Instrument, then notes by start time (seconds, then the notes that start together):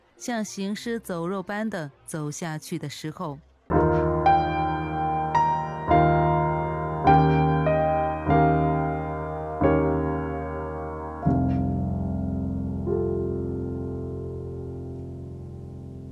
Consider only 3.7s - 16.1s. grand piano
3.71 D#2 D#3 D#4 F4
3.75 A#4
4.26 G5
5.35 A#5
5.88 D#2 D#3 D#4 F4 F5
5.92 A#4
7.04 D#2 D#3 C#4 G5
7.08 G4 A#4
7.66 D#5
8.26 D#2 D#3 C#4 G4 F5
8.31 A#4
9.61 D#2 D#3 C#4 G4 C#5
9.65 A#4
11.23 F1 C2 F5
12.86 F4 G4
12.91 A4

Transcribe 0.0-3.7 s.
像行尸走肉般的走下去的时候，